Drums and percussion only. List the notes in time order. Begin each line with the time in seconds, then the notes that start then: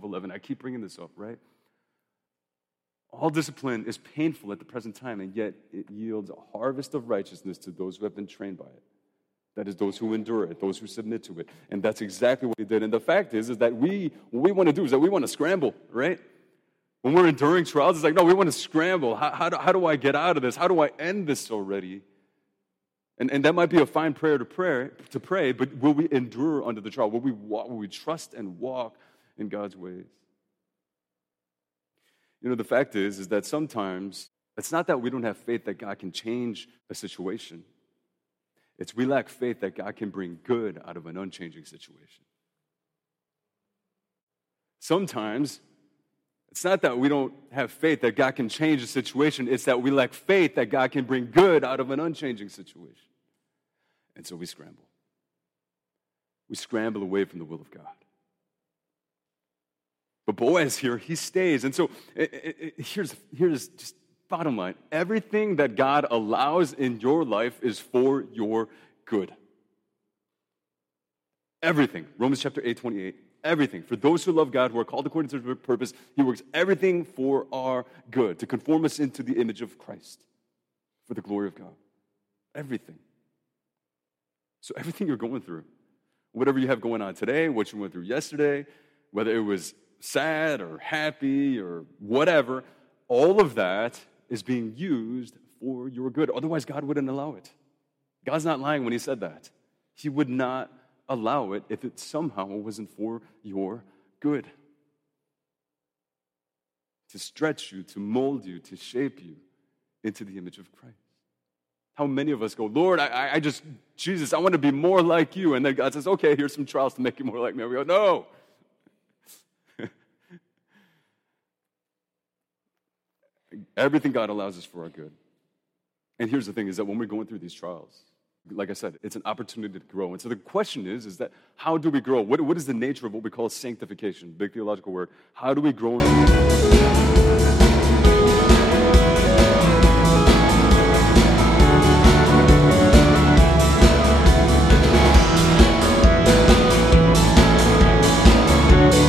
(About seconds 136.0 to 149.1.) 136.05 closed hi-hat
136.27 kick, closed hi-hat
136.49 closed hi-hat
136.72 kick, snare, closed hi-hat
136.94 closed hi-hat
137.16 kick, closed hi-hat
137.38 closed hi-hat
137.60 kick, snare, closed hi-hat
137.82 closed hi-hat
138.05 kick, closed hi-hat
138.27 snare, closed hi-hat
138.49 kick, snare, closed hi-hat
138.71 closed hi-hat
138.94 kick, closed hi-hat
139.16 closed hi-hat
139.38 kick, snare, closed hi-hat
139.61 closed hi-hat
139.83 kick, closed hi-hat
140.05 closed hi-hat
140.27 kick, snare, closed hi-hat
140.49 closed hi-hat
140.71 kick, closed hi-hat
140.94 closed hi-hat
141.16 kick, snare, closed hi-hat
141.38 closed hi-hat
141.60 kick, closed hi-hat
141.82 snare, closed hi-hat
142.04 kick, snare, closed hi-hat
142.26 closed hi-hat
142.48 kick, closed hi-hat
142.71 closed hi-hat
142.93 kick, snare, closed hi-hat
143.16 closed hi-hat
143.37 kick, closed hi-hat
143.59 closed hi-hat
143.81 kick, snare, closed hi-hat
144.04 closed hi-hat
144.26 kick, closed hi-hat
144.48 closed hi-hat
144.70 kick, snare
144.82 snare
144.93 snare
145.04 snare
145.14 kick, crash
145.37 closed hi-hat
145.59 kick, snare
145.81 closed hi-hat
146.04 kick
146.26 snare, closed hi-hat
146.48 kick, snare
146.70 closed hi-hat
146.92 kick
147.15 closed hi-hat
147.37 kick, snare
147.59 closed hi-hat
147.81 kick
148.03 closed hi-hat
148.25 kick, snare
148.47 closed hi-hat
148.70 kick
148.92 closed hi-hat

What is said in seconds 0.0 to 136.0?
11, I keep bringing this up, right? All discipline is painful at the present time, and yet it yields a harvest of righteousness to those who have been trained by it. That is, those who endure it, those who submit to it. And that's exactly what he did. And the fact is, is that we, what we want to do is that we want to scramble, right? When we're enduring trials, it's like, no, we want to scramble. How, how, do, how do I get out of this? How do I end this already? And, and that might be a fine prayer to pray, to pray, but will we endure under the trial? Will we, walk, will we trust and walk in God's ways? You know, the fact is, is that sometimes it's not that we don't have faith that God can change a situation. It's we lack faith that God can bring good out of an unchanging situation. Sometimes it's not that we don't have faith that God can change a situation, it's that we lack faith that God can bring good out of an unchanging situation. And so we scramble. We scramble away from the will of God. But Boaz here, he stays. And so it, it, it, here's, here's just Bottom line everything that God allows in your life is for your good. Everything. Romans chapter 8, 28. Everything. For those who love God, who are called according to his purpose, he works everything for our good, to conform us into the image of Christ, for the glory of God. Everything. So, everything you're going through, whatever you have going on today, what you went through yesterday, whether it was sad or happy or whatever, all of that is being used for your good. Otherwise, God wouldn't allow it. God's not lying when He said that. He would not allow it if it somehow wasn't for your good. To stretch you, to mold you, to shape you into the image of Christ. How many of us go, Lord, I, I just, Jesus, I want to be more like you. And then God says, okay, here's some trials to make you more like me. And we go, no, Everything God allows us for our good. And here's the thing is that when we're going through these trials, like I said, it's an opportunity to grow. And so the question is, is that how do we grow? What, what is the nature of what we call sanctification? Big theological word. How do we grow